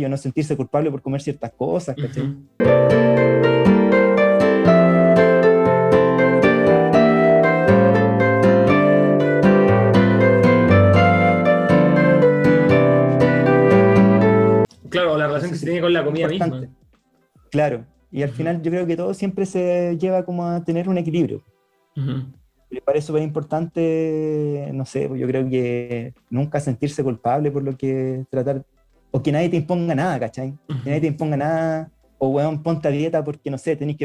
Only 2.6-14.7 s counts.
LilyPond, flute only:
\new Staff \with { instrumentName = "Flute" } { \time 4/4 \key c \major \tempo 4 = 120 d''4 c''8 bes'4 c''8 d''4 | e''4 c''8 a'4. c''8 d''8~ | d''8 e''4 c''4 a'8 bis'4 | d''4 b'8 g'4 b'8 c''8 c''8 |
d''8 f''4 d''4 c''8 b'4 | d''4 b'8 g'4. a'4 | }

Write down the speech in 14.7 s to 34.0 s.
Claro, la relación que se tiene con la comida misma. Claro, y al final yo creo que todo siempre se lleva como a tener un equilibrio. Ujú. Me parece súper importante, no sé, yo creo que nunca sentirse culpable por lo que tratar, o que nadie te imponga nada, ¿cachai? Ujú. Que nadie te imponga nada, o weón, ponte a dieta porque, no sé, tenés que